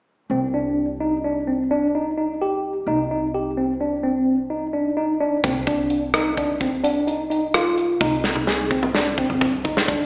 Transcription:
0.30 upright bass C2, tine electric piano C4
0.54 tine electric piano D4
1.00 tine electric piano D#4
1.25 tine electric piano D4
1.48 tine electric piano C4
1.71 tine electric piano D4
1.95 tine electric piano D#4
2.18 tine electric piano D#4
2.42 tine electric piano G4
2.87 upright bass C2, tine electric piano D#4
3.11 tine electric piano D#4
3.35 tine electric piano G4
3.57 tine electric piano C4
3.81 tine electric piano D4
4.03 tine electric piano C4
4.50 tine electric piano D#4
4.73 tine electric piano D4
4.97 tine electric piano D#4
5.21 tine electric piano D4
5.44 upright bass C2, tine electric piano C4, kick, closed hi-hat
5.67 tine electric piano D4, kick, closed hi-hat
5.90 closed hi-hat
6.14 tine electric piano D#4, cross-stick, closed hi-hat
6.37 tine electric piano D4, kick, closed hi-hat
6.61 tine electric piano C4, kick, closed hi-hat
6.84 tine electric piano D4, closed hi-hat
7.07 tine electric piano D#4, closed hi-hat
7.30 tine electric piano D#4, closed hi-hat
7.54 tine electric piano F4, cross-stick, closed hi-hat
7.78 closed hi-hat
8.01 upright bass C2, tine electric piano D#4, kick, high tom
8.24 tine electric piano D#4, snare
8.36 high tom
8.47 tine electric piano G#4, snare
8.71 tine electric piano C4, kick
8.83 mid tom
8.95 tine electric piano D4, snare
9.18 tine electric piano C4, kick
9.30 mid tom
9.41 kick, mid tom
9.64 tine electric piano D#4, kick
9.77 snare
9.88 tine electric piano D4, kick

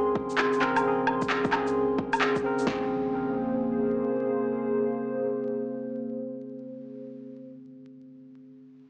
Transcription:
Already playing: sub bass C#2, tine electric piano C#3 C4 G#4 A#4, analog synth pad G#4 C6
0.15 sub bass F1, kick
0.30 shaker
0.38 clap
0.53 shaker
0.59 sub bass A#1, tine electric piano C#3 C4, clap
0.63 tine electric piano A#4
0.76 tine electric piano C#3, low woodblock, shaker
0.84 tine electric piano C4 G#4
1.07 low woodblock
1.22 kick, shaker
1.30 clap
1.44 kick, shaker
1.49 sub bass C#2, tine electric piano C#3 C4, clap, low woodblock
1.57 tine electric piano G#4
1.67 shaker
1.98 kick
2.13 low woodblock, shaker
2.21 clap
2.36 kick, shaker
2.43 sub bass F1, tine electric piano C#3 C4 A#4
2.59 tine electric piano C#3, shaker
2.67 sub bass A#1, analog synth pad A#3 G#4 C5, tine electric piano C4, kick, snare, impact
2.73 tine electric piano G#4

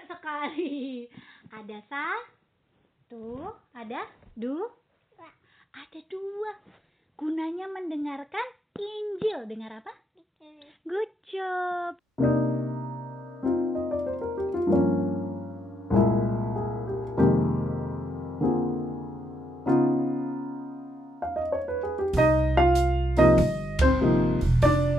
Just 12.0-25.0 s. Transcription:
12.18 grand piano C3 A#3 D4
12.24 grand piano D#4
13.43 grand piano C4 D#4 F4
13.75 grand piano D#5
13.91 grand piano D5
14.06 grand piano C5
14.21 grand piano A#4
14.37 grand piano G4
14.54 grand piano F4
14.67 grand piano G2 F3 A#3
14.72 grand piano C#4
15.90 grand piano C2 A#2 G#3
15.96 grand piano E4
16.56 grand piano G#4
16.87 grand piano G4
17.18 grand piano F2 C3 D#3 G#3 A#3 G4
18.41 grand piano D3 A#3 C4 F4 G#4
19.66 grand piano C#3 B3 D#4 F4
21.22 grand piano F5
21.36 grand piano D#5
21.52 grand piano C#5
21.68 grand piano B4
21.83 grand piano G#4
21.99 grand piano G4
22.13 upright bass C2, grand piano D#4, kick, open hi-hat
22.18 grand piano D#5
22.57 grand piano F4 F5
22.75 closed hi-hat
23.16 grand piano C3 F3 A#3 D#4 D#5, open hi-hat
23.38 upright bass G1, kick, open hi-hat
23.79 grand piano C5, kick, ride
23.83 grand piano C4
24.01 grand piano C3 F3 A#3 D#4
24.41 upright bass E1, open hi-hat
24.62 upright bass F1, grand piano D4 D5, kick, open hi-hat

